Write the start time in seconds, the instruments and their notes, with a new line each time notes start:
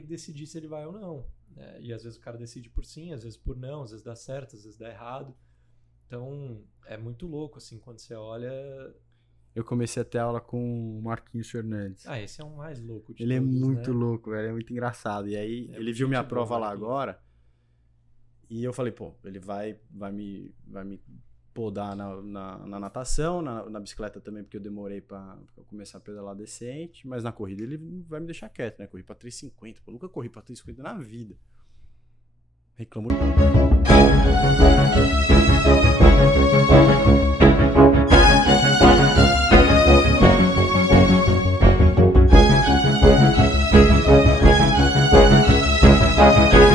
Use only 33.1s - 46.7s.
Already playing: cello section C#4, violin section E5
33.20 double bass section C#2, analog synth bass C#2, tuba C#2, synth pluck E3, viola section G#3, violin section G#4
33.37 double bass section C#2, analog synth bass C#2, synth pluck C#3, viola section G#3, violin section C#5, taiko low-mid
33.54 double bass section C#2, tuba C#2, analog synth bass C#2, trombone section C#3 G#3, viola section G#3, synth pluck C#4, french horn section C#4 E4, violin section E4, taiko mid
33.72 analog synth bass C#2, taiko low
33.89 double bass section C#2, tuba C#2, analog synth bass C#2, cello section C#3, synth pluck C#3, viola section G#3 E4, violin section G#5 G#6, taiko, impact
34.07 analog synth bass C#3, cello section C#3, viola section E3 C#4, synth pluck G#3
34.24 double bass section C#2, analog synth bass C#2, tuba C#2, viola section C#3 G#3, cello section C#3, synth pluck C#4, violin section F#5 F#6
34.43 cello section C#3, analog synth bass C#3, viola section E3 C#4, synth pluck G#3
34.59 analog synth bass C#2, tuba C#2, double bass section C#2, cello section C#3, synth pluck C#3, trombone section C#3 G#3, viola section G#3 E4, french horn section C#4 E4, taiko
34.77 analog synth bass C#3, cello section C#3, viola section E3 C#4, synth pluck G#3
34.94 analog synth bass C#2, tuba C#2, double bass section C#2, viola section C#3 G#3, cello section C#3, synth pluck C#4, violin section E5 E6, taiko mid
35.12 analog synth bass C#2
35.29 analog synth bass C#2, tuba C#2, double bass section C#2, cello section C#3, synth pluck C#3, viola section G#3 E4, taiko
35.47 analog synth bass C#2, cello section C#3, viola section E3 C#4, synth pluck E3, taiko mid
35.64 analog synth bass C#2, tuba C#2, double bass section C#2, trombone section C#3 G#3, viola section C#3 G#3, cello section C#3, french horn section C#4 E4, synth pluck C#4, violin section D#5 D#6
35.82 analog synth bass C#2, cello section C#3, viola section E3 C#4, synth pluck C#4, taiko mid
36.00 analog synth bass C#2, tuba C#2, double bass section C#2, synth pluck C#3, cello section C#3, viola section G#3 E4, violin section C#5 C#6, taiko
36.17 analog synth bass C#3, cello section C#3, viola section E3 C#4, synth pluck G#3
36.35 analog synth bass C#2, tuba C#2, double bass section C#2, viola section C#3 G#3, cello section C#3, synth pluck C#4
36.52 analog synth bass C#3, cello section C#3, viola section E3 C#4, synth pluck G#3
36.69 analog synth bass C#2, tuba C#2, double bass section C#2, trombone section C#3 G#3, synth pluck C#3, cello section C#3, viola section G#3 E4, french horn section C#4 E4, taiko
36.87 analog synth bass C#3, cello section C#3, viola section E3 C#4, synth pluck G#3
37.05 analog synth bass C#2, tuba C#2, double bass section C#2, viola section C#3 G#3, cello section C#3, synth pluck C#4, taiko mid
37.22 analog synth bass C#2
37.40 analog synth bass C#2, tuba C#2, double bass section C#2, synth pluck C#3, cello section C#3, viola section G#3 E4, taiko
37.57 analog synth bass C#2, cello section C#3, viola section E3 C#4, synth pluck E3, taiko mid
37.75 analog synth bass C#2, double bass section C#2, tuba C#2, trombone section C#3 G#3, viola section C#3 G#3, cello section C#3, french horn section C#4 E4, synth pluck C#4
37.93 analog synth bass C#2, cello section C#3, viola section E3 C#4, synth pluck C#4, taiko mid
38.10 analog synth bass C#2, double bass section C#2, tuba C#2, cello section C#3, synth pluck C#3, viola section B3 F4, violin section G#5 G#6, taiko
38.27 analog synth bass C#3, cello section C#3, viola section G#3 C#4, synth pluck G#3
38.46 analog synth bass C#2, double bass section C#2, tuba C#2, cello section C#3, viola section F3 B3, synth pluck B3, violin section F#5 F#6
38.62 analog synth bass C#3, cello section C#3, viola section G#3 C#4, synth pluck G#3
38.80 analog synth bass C#2, double bass section C#2, tuba C#2, trombone section C#3 B3, cello section C#3, synth pluck C#3, viola section B3 F4, french horn section C#4 F4, taiko
38.98 analog synth bass C#3, cello section C#3, viola section G#3 C#4, synth pluck G#3
39.16 analog synth bass C#2, tuba C#2, double bass section C#2, cello section C#3, viola section F3 B3, synth pluck B3, violin section F5 F6, taiko mid
39.34 analog synth bass C#2
39.51 analog synth bass C#2, tuba C#2, double bass section C#2, cello section C#3, synth pluck C#3, viola section B3 F4, violin section D#5 D#6, taiko
39.68 analog synth bass C#2, cello section C#3, synth pluck F3, viola section G#3 C#4, taiko mid
39.86 analog synth bass C#2, double bass section C#2, tuba C#2, trombone section C#3 B3, cello section C#3, viola section F3 B3, synth pluck B3, french horn section C#4 F4
40.04 analog synth bass C#2, cello section C#3, viola section G#3 C#4, synth pluck B3, taiko mid
40.20 double bass section F#1, tuba F#1, analog synth bass F#2, cello section F#2, synth pluck F#3, viola section A#3 F#4, violin section C#5 C#6, taiko
40.39 cello section F#2, analog synth bass F#3, viola section F#3 C#4, synth pluck C#4
40.56 double bass section F#1, tuba F#1, cello section F#2, analog synth bass F#2, viola section C#3 A#3, synth pluck F#4
40.74 cello section F#2, viola section F#3 C#4, analog synth bass F#3, synth pluck C#4
40.89 tuba F#1, double bass section F#1, cello section F#2, analog synth bass F#2, trombone section C#3 A#3, synth pluck F#3, viola section A#3 F#4, french horn section C#4 F#4, taiko
41.09 cello section F#2, analog synth bass F#3, viola section F#3 C#4, synth pluck C#4
41.27 tuba F#1, double bass section F#1, cello section F#2, analog synth bass F#2, viola section C#3 A#3, synth pluck F#4, taiko mid
41.45 analog synth bass F#2
41.61 tuba F#1, double bass section F#1, cello section F#2, analog synth bass F#2, synth pluck F#3, viola section A#3 F#4, taiko
41.79 analog synth bass F#2, cello section F#2, viola section F#3 C#4, synth pluck A#3, taiko low-mid
41.96 tuba F#1, double bass section F#1, analog synth bass F#2, cello section F#2, trombone section C#3 A#3, viola section C#3 A#3, french horn section C#4 F#4, synth pluck F#4, taiko high
42.15 cello section F#2, analog synth bass F#2, viola section F#3 C#4, synth pluck F#4, taiko low
42.31 double bass section C#2, tuba C#2, cello section C#2, analog synth bass C#2, synth pluck C#3, viola section G#3 G#4, violin section G#5 G#6, taiko
42.49 cello section C#2, analog synth bass C#3, viola section E3 E4, synth pluck G#3
42.67 analog synth bass C#2, cello section C#2, double bass section C#2, tuba C#2, viola section C#3 C#4, synth pluck C#4, violin section F#5 F#6
42.84 cello section C#2, analog synth bass C#3, viola section E3 E4, synth pluck G#3
43.02 analog synth bass C#2, cello section C#2, tuba C#2, double bass section C#2, trombone section C#3 G#3, synth pluck C#3, viola section G#3 G#4, french horn section C#4 G#4, taiko
43.18 cello section C#2, analog synth bass C#3, viola section E3 E4, synth pluck G#3
43.37 analog synth bass C#2, double bass section C#2, cello section C#2, tuba C#2, viola section C#3 C#4, synth pluck C#4, violin section E5 E6, taiko mid
43.54 analog synth bass C#2
43.71 analog synth bass C#2, double bass section C#2, cello section C#2, tuba C#2, synth pluck C#3, viola section G#3 G#4, taiko
43.89 analog synth bass C#2, cello section C#2, viola section E3 E4, synth pluck E3, taiko mid
44.06 analog synth bass C#2, cello section C#2, tuba C#2, double bass section C#2, trombone section C#3 G#3, viola section C#3 C#4, french horn section C#4 G#4, synth pluck C#4, violin section D#5 D#6
44.24 analog synth bass C#2, cello section C#2, viola section E3 E4, synth pluck C#4, taiko mid
44.41 analog synth bass C#2, double bass section C#2, tuba C#2, cello section C#2, synth pluck C#3, viola section G#3 G#4, violin section G#5 G#6, taiko
44.60 cello section C#2, analog synth bass C#3, viola section E3 E4, synth pluck G#3
44.77 analog synth bass C#2, tuba C#2, cello section C#2, double bass section C#2, viola section C#3 C#4, synth pluck C#4, violin section F#5 F#6
44.95 cello section C#2, analog synth bass C#3, viola section E3 E4, synth pluck G#3
45.12 analog synth bass C#2, cello section C#2, tuba C#2, double bass section C#2, trombone section C#3 G#3, synth pluck C#3, viola section G#3 G#4, french horn section C#4 G#4, taiko
45.31 cello section C#2, analog synth bass C#3, viola section E3 E4, synth pluck G#3
45.47 analog synth bass C#2, cello section C#2, double bass section C#2, tuba C#2, viola section C#3 C#4, synth pluck C#4, violin section E5 E6, taiko mid
45.65 analog synth bass C#2
45.82 analog synth bass C#2, cello section C#2, double bass section C#2, tuba C#2, synth pluck C#3, viola section G#3 G#4, taiko
46.00 analog synth bass C#2, cello section C#2, viola section E3 E4, synth pluck E3, taiko mid
46.17 analog synth bass C#2, cello section C#2, double bass section C#2, tuba C#2, trombone section C#3 G#3, viola section C#3 C#4, french horn section C#4 G#4, synth pluck C#4, violin section D#5 D#6
46.35 cello section C#2, analog synth bass C#2, viola section E3 E4, synth pluck C#4, taiko mid
46.52 analog synth bass C#2, cello section C#2, double bass section C#2, tuba C#2, synth pluck C#3, viola section B3 G#4, violin section G#5 G#6, taiko
46.70 cello section C#2, analog synth bass C#3, viola section G#3 F4, synth pluck G#3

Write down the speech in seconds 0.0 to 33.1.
que decidir se ele vai ou não. né? E às vezes o cara decide por sim, às vezes por não, às vezes dá certo, às vezes dá errado. Então, é muito louco, assim, quando você olha. Eu comecei a ter aula com o Marquinhos Fernandes. Ah, esse é o mais louco de Ele é todos, muito né? louco, velho. É muito engraçado. E aí, É ele viu minha prova lá agora. E eu falei, pô, ele vai, vai, me, vai me podar na, na, na natação, na, na bicicleta também, porque eu demorei eu começar a pedalar decente. Mas na corrida ele vai me deixar quieto, né? Corri pra 3,50. Pô, nunca corri pra 3,50 na vida. Reclamou